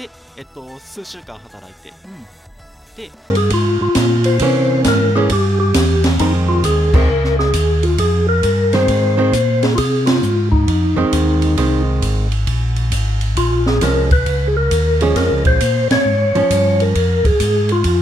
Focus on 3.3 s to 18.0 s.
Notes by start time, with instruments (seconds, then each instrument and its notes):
Already playing: tonewheel organ G2
3.35 tonewheel organ G#4, ride
3.50 tonewheel organ G#2 F4, kick, ride
3.81 tonewheel organ G#2 F4
3.95 tonewheel organ A#2, kick, snare, hi-hat pedal, ride
4.24 tonewheel organ C5, ride
4.39 tonewheel organ C3, hollow-body jazz guitar E3 A#3 C#4, kick, ride
4.84 tonewheel organ G#2 A#4, kick, snare, hi-hat pedal, ride
5.15 hollow-body jazz guitar E3 A#3 C#4, tonewheel organ G#4
5.29 tonewheel organ G2 G4, kick, ride
5.60 tonewheel organ G4
5.74 tonewheel organ E2, kick, snare, hi-hat pedal, ride
6.04 snare, ride
6.19 tonewheel organ F2 D#4, hollow-body jazz guitar D#3 G#3 C4, kick, ride
6.49 tonewheel organ F4
6.64 tonewheel organ D#2 G#4, kick, hi-hat pedal, ride
6.94 hollow-body jazz guitar D#3 G#3 C4, tonewheel organ A#4, kick, crash
7.09 tonewheel organ C#2
7.24 snare
7.39 tonewheel organ G#4, snare
7.54 tonewheel organ D#2, kick, hi-hat pedal, ride
7.83 tonewheel organ F4, ride
7.98 tonewheel organ F2 G#4, kick, ride
8.29 tonewheel organ A#4
8.43 tonewheel organ G2, kick, hi-hat pedal, ride
8.73 hollow-body jazz guitar D#3 G#3 C4, tonewheel organ C5, snare, ride
8.88 tonewheel organ G#2, kick, ride
9.17 hollow-body jazz guitar D#3 G#3 C4
9.33 tonewheel organ A#2, kick, hi-hat pedal, ride
9.63 tonewheel organ G#4, snare, ride
9.75 tonewheel organ C3 F4 G#4, kick, ride
10.06 tonewheel organ F4, snare, ride
10.22 tonewheel organ G#2, hi-hat pedal
10.52 tonewheel organ D#4, kick
10.68 tonewheel organ F2, kick, ride
10.96 tonewheel organ F2, hollow-body jazz guitar D#3 G#3 C4
11.12 tonewheel organ D#2, kick, hi-hat pedal, ride
11.42 ride
11.57 tonewheel organ C2, hollow-body jazz guitar D#3 G#3 C4, kick, ride
12.02 tonewheel organ G#1, kick, hi-hat pedal, ride
12.32 ride
12.47 tonewheel organ A#1, kick, ride
12.76 ride
12.92 tonewheel organ G#1, kick, hi-hat pedal, ride
13.21 ride
13.37 tonewheel organ A#1 F4, kick, ride
13.66 tonewheel organ G#4, snare
13.81 tonewheel organ C2 A#4, hollow-body jazz guitar F3 G#3 C#4, kick, snare, hi-hat pedal, ride
14.11 tonewheel organ B4, kick, ride
14.26 tonewheel organ C#2, kick, ride
14.47 tonewheel organ G#4
14.57 tonewheel organ A#4
14.71 tonewheel organ D#2, kick, hi-hat pedal, ride
15.01 hollow-body jazz guitar F3 G#3 C#4, tonewheel organ G#4, ride
15.16 tonewheel organ F2 A#4, kick, snare, ride
15.31 tonewheel organ C#2
15.45 tonewheel organ A#1 C5, kick, ride
15.60 tonewheel organ A#2, kick, hi-hat pedal, ride
15.90 tonewheel organ A#2 C#5, snare, ride
16.05 tonewheel organ G#2
16.35 tonewheel organ G#2, hollow-body jazz guitar F3 C#4, ride
16.50 tonewheel organ G2, kick, hi-hat pedal, ride
16.80 tonewheel organ A#4, ride
16.95 tonewheel organ F2, kick, ride
17.25 tonewheel organ F2 G#4, kick, ride
17.40 tonewheel organ G#2, kick, hi-hat pedal, ride
17.69 tonewheel organ F4, ride
17.84 tonewheel organ F2, kick, ride